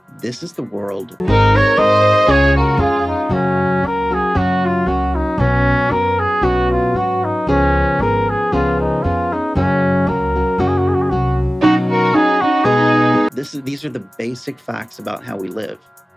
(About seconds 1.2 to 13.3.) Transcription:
1.28 upright bass G#1, nylon-string guitar G#3 C4 D#4 A#4, violin section D#4, trumpet A#4
1.55 violin section A#4, trumpet C#5
1.77 upright bass G#2, nylon-string guitar G#3 C4 D#4 A#4, violin section C5, trumpet D#5
2.27 upright bass C#2, nylon-string guitar C#3 G#3 C#4 F4 G#4, violin section G#4, trumpet C#5
2.56 violin section F#4, trumpet A#4
2.77 upright bass F2, nylon-string guitar G#3 C#4 F4 G#4, violin section F4, trumpet G#4
3.07 trumpet D#4
3.29 upright bass F#2, nylon-string guitar F#2 C#3 F#3 A#3 C#4 F#4, trumpet C#4
3.82 upright bass C#2, nylon-string guitar F#3 A#3 C#4 F#4, trumpet A#4
4.11 nylon-string guitar F#3 A#3 C#4 F#4, trumpet G#4
4.34 nylon-string guitar F#2 C#3 F#3 A#3 C#4 F#4, upright bass F#2, trumpet F#4
4.65 trumpet F4
4.86 upright bass C#2, nylon-string guitar F#3 A#3 C#4 F#4, trumpet F#4
5.15 trumpet D#4
5.38 upright bass B1, nylon-string guitar B2 F#3 B3 C#4 F#4, trumpet C#4
5.90 upright bass F#2, nylon-string guitar F#3 B3 C#4 F#4, trumpet A#4
6.19 trumpet G#4
6.41 upright bass B1, nylon-string guitar B2 F#3 B3 C#4 F#4, trumpet F#4
6.71 trumpet F4
6.94 upright bass G#2, nylon-string guitar F#3 B3 C#4 F#4, trumpet F#4
7.24 trumpet D#4
7.47 upright bass C#2, nylon-string guitar C#3 F3 B3 C#4 G#4, trumpet C#4
7.99 upright bass G#1, nylon-string guitar F3 B3 C#4 G#4, trumpet A#4
8.29 trumpet G#4
8.52 upright bass C#2, nylon-string guitar C#3 F3 B3 C#4 G#4, trumpet F4
8.80 trumpet D#4
9.02 upright bass F2, nylon-string guitar F3 B3 C#4 G#4, trumpet F4
9.32 nylon-string guitar B3 C#4 G#4, trumpet D#4
9.55 upright bass F#2, nylon-string guitar F#2 C#3 F#3 A#3 C#4 F#4, trumpet C#4
10.07 upright bass C#2, nylon-string guitar F#3 A#3 C#4 F#4, trumpet A#4
10.36 nylon-string guitar F#3 A#3 C#4 F#4
10.58 upright bass F#2, nylon-string guitar F#2 C#3 F#3 A#3 C#4 F#4, trumpet F#4
10.68 trumpet G#4
10.78 trumpet F#4
10.88 trumpet G#4
10.94 trumpet F#4
11.02 trumpet G#4
11.10 upright bass C2, nylon-string guitar F#3 A#3 C#4 F#4, trumpet F#4
11.62 nylon-string guitar B2 F#3 C#4 D#4 F#4, violin section D#4, trumpet F#4
11.90 violin section F#4, trumpet A#4
12.14 nylon-string guitar F#3 C#4 D#4 F#4, violin section D#4, trumpet G#4
12.41 nylon-string guitar C#4 D#4 F#4, violin section D#4, trumpet F#4
12.64 nylon-string guitar B2 G#3 B3 D#4 G#4, violin section D#4, trumpet G#4
13.14 nylon-string guitar G#3 B3 D#4 G#4

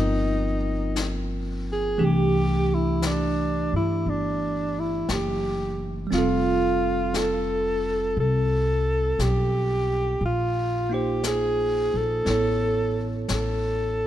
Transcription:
Already playing: upright bass G1, tine electric piano F3 A#3 C4 D#4 F4 A#4 G5, alto saxophone D#4
0.96 brush sweep, snare, hi-hat pedal
1.72 alto saxophone G#4
1.98 upright bass C2, tine electric piano E3 A3 D4 G4, brush sweep
2.04 alto saxophone G4
2.74 alto saxophone E4
3.02 alto saxophone D4, brush sweep, snare, hi-hat pedal
3.73 upright bass G2, alto saxophone E4
4.06 upright bass G1, alto saxophone D4, brush sweep
4.79 alto saxophone E4
5.09 upright bass F#1, alto saxophone G4, brush sweep, snare, hi-hat pedal
6.07 tine electric piano G3 C4
6.12 upright bass F1, alto saxophone F4, tine electric piano F4, brush sweep, snare
6.18 tine electric piano A4
7.14 alto saxophone A4, brush sweep, snare, hi-hat pedal
8.17 upright bass C2, alto saxophone A4, brush sweep
9.19 upright bass B1, alto saxophone G4, brush sweep, snare, hi-hat pedal
10.21 upright bass A#1, brush sweep
10.25 alto saxophone F4
10.89 tine electric piano A#3 D#4 F4, alto saxophone G4
10.94 tine electric piano C5
11.23 alto saxophone G#4, brush sweep, snare, hi-hat pedal
11.94 upright bass A#1, alto saxophone A4
12.25 upright bass A1, tine electric piano B3 E4 A4, brush sweep, snare
12.30 tine electric piano C#5
13.28 upright bass A1, brush sweep, snare, hi-hat pedal
13.33 alto saxophone A4

